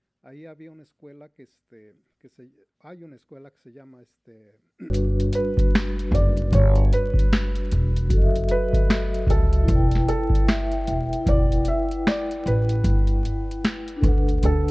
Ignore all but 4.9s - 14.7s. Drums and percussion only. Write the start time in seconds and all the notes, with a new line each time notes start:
4.94 closed hi-hat
5.20 closed hi-hat
5.33 closed hi-hat
5.57 kick, closed hi-hat
5.75 finger snap, snare, closed hi-hat
5.99 closed hi-hat
6.11 kick, closed hi-hat
6.37 closed hi-hat
6.52 kick, closed hi-hat
6.75 closed hi-hat
6.93 closed hi-hat
7.14 kick
7.19 closed hi-hat
7.33 finger snap, snare, closed hi-hat
7.55 closed hi-hat
7.71 closed hi-hat
7.96 closed hi-hat
8.10 kick, closed hi-hat
8.36 closed hi-hat
8.49 closed hi-hat
8.73 kick, closed hi-hat
8.90 finger snap, snare, closed hi-hat
9.14 closed hi-hat
9.27 kick, closed hi-hat
9.53 closed hi-hat
9.68 kick, closed hi-hat
9.91 snare, closed hi-hat
10.08 closed hi-hat
10.30 kick
10.35 closed hi-hat
10.49 finger snap, snare, closed hi-hat
10.72 closed hi-hat
10.87 closed hi-hat
11.13 closed hi-hat
11.26 kick, closed hi-hat
11.52 closed hi-hat
11.65 closed hi-hat
11.91 closed hi-hat
12.07 finger snap, snare, closed hi-hat
12.31 closed hi-hat
12.47 closed hi-hat
12.69 closed hi-hat
12.84 kick, closed hi-hat
13.07 closed hi-hat
13.25 closed hi-hat
13.51 closed hi-hat
13.64 finger snap, snare, closed hi-hat
13.88 closed hi-hat
14.02 kick, closed hi-hat
14.29 closed hi-hat
14.43 closed hi-hat